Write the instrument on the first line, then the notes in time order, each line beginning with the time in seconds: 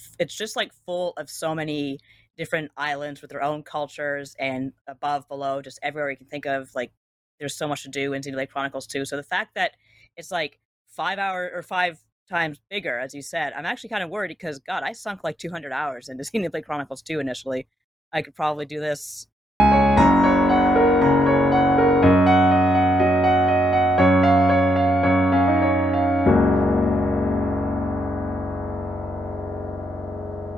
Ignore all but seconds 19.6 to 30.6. grand piano
Already playing: C#2 G#5
19.72 C#5
19.96 F#1 F#2 A#5
20.24 C#5
20.49 F#5
20.76 A#4
21.01 C#3 A#5
21.26 C#5
21.52 F#5
21.78 A#4
22.02 F#2 D#5
22.26 F#5
22.51 D#5
22.75 F#5
22.99 F#3 D#5
23.24 F#5
23.48 D#5
23.73 F#5
23.98 F#2 C#5
24.23 F5
24.49 C#5
24.76 F5
25.03 F#2 C#5
25.32 C#4 F5
25.47 D#4
25.62 C#5
25.93 F5
26.26 F#1 C#2 F#3 A#3 C#4 F#4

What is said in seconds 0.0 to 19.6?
it's just like full of so many different islands with their own cultures and above, below, just everywhere you can think of. Like there's so much to do in Xenoblade Chronicles 2. So the fact that it's like five hour or five times bigger, as you said, I'm actually kind of worried because God, I sunk like 200 hours into Xenoblade play Chronicles 2 initially. I could probably do this